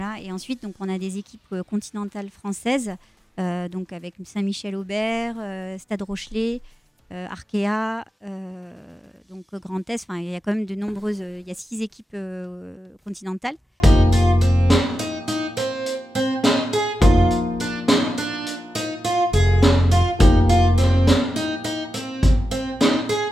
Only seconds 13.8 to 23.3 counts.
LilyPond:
<<
  \new Staff \with { instrumentName = "Twelve-string acoustic guitar" } { \time 11/8 \key c \minor \tempo 4 = 104 ees'8 f'8 c'4 ees'8 ees'8 c'4 c'8 ees'8 aes'8 | f'4 d'8 ees'8 d'4 ees'8 f'8 aes'4 f'8 | ees'8 f'8 c'4 ees'8 ees'8 c'4 c'8 ees'8 aes'8 | }
  \new Staff \with { instrumentName = "Grand piano" } { \time 11/8 \key c \minor <f bes ees' g'>1~ <f bes ees' g'>4. | <f bes ees' f'>1~ <f bes ees' f'>4. | <f bes ees' g'>1~ <f bes ees' g'>4. | }
  \new Staff \with { instrumentName = "Fingered electric bass" } { \clef bass \time 11/8 \key c \minor f,,2 r2. r8 | f,,8 r2. r8 f,,4. | f,,2 r2. r8 | }
  \new DrumStaff \with { instrumentName = "Drums" } \drummode { \time 11/8 <hh bd>8 hh8 hh8 <hh sn>8 hh8 hh8 hh8 hh8 hh8 <hh sn>8 hh8 | <hh bd>8 hh8 hh8 <hh sn>8 hh8 hh8 hh8 hh8 hh8 <hh sn>8 hh8 | <hh bd>8 hh8 <hh sn>8 <hh sn>8 hh8 hh8 hh8 <hh bd>8 hh8 <hh sn>8 hh8 | }
>>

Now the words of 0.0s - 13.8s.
Voilà. Et ensuite, donc, on a des équipes euh, continentales françaises, euh, donc avec Saint-Michel-Aubert, euh, Stade Rochelet, euh, Arkea, donc Grand Est. Enfin, il y a quand même de nombreuses. Il y a six équipes continentales.